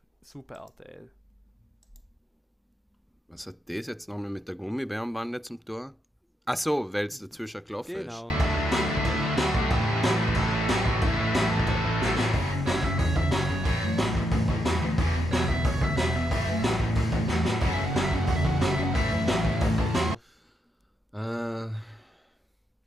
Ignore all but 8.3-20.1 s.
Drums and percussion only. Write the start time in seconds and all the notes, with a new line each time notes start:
8.40 kick, crash
8.72 snare, crash
8.97 kick
9.05 kick, crash
9.37 snare, crash
9.55 kick
9.70 kick, crash
10.03 snare, crash
10.28 kick
10.35 kick, crash
10.69 snare, crash
10.86 kick
11.01 kick, crash
11.34 snare, crash
11.60 kick
11.67 kick, crash
12.02 snare
12.18 snare
12.33 kick, open hi-hat
12.67 snare, open hi-hat
12.83 kick
12.99 kick, open hi-hat
13.16 kick
13.31 snare, open hi-hat
13.65 kick, open hi-hat
13.98 snare, open hi-hat
14.15 kick
14.31 kick, open hi-hat
14.48 kick
14.65 snare, open hi-hat
14.98 kick, open hi-hat
15.33 snare, open hi-hat
15.48 kick
15.65 kick, open hi-hat
15.81 kick
15.97 snare, open hi-hat
16.31 kick, open hi-hat
16.64 snare, open hi-hat
16.80 kick
16.95 kick, open hi-hat
17.12 kick
17.28 snare
17.45 snare
17.60 kick, open hi-hat
17.96 snare, open hi-hat
18.11 kick
18.27 kick, open hi-hat
18.45 kick
18.61 snare, open hi-hat
18.95 kick, open hi-hat
19.27 snare, open hi-hat
19.45 kick
19.60 kick, open hi-hat
19.78 kick
19.94 snare, open hi-hat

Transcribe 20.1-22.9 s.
ist. Äh,